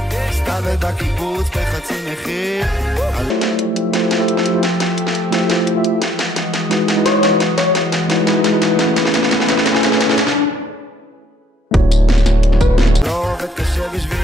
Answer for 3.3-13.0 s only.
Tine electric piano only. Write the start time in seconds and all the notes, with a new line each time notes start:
Already playing: A3 E4 F4 G4 C5
3.92 A3 E4 F4 G4 C5
4.19 A3 E4 F4 G4 C5
4.53 A3 E4 F4 G4 C5
5.31 A3 E4 F4 G4 C5
5.48 A3 E4 F4 G4 C5
5.75 A3 E4 F4 G4 E5
6.70 G#3 D#4 E4 F#4 B4
6.96 G#3 D#4 E4 F#4 B4
7.31 G#3 D#4 E4 F#4 B4
8.08 G#3 D#4 E4 F#4 B4
8.26 G#3 D#4 E4 F#4 B4
8.52 G#3 D#4 E4 F#4 B4
8.77 A3 C#4 E4 G#4
8.82 B4
9.47 A3 C#4 E4 G#4 B4
9.73 A3 C#4 E4 G#4 B4
10.08 A3 C#4 E4 G#4 B4
11.71 A3 D4 E4 F#4
11.77 C#5
12.25 A3 D4 E4 F#4 C#5
12.51 A3 D4 E4 F#4 C#5
12.86 A3 D4 E4 F#4 C#5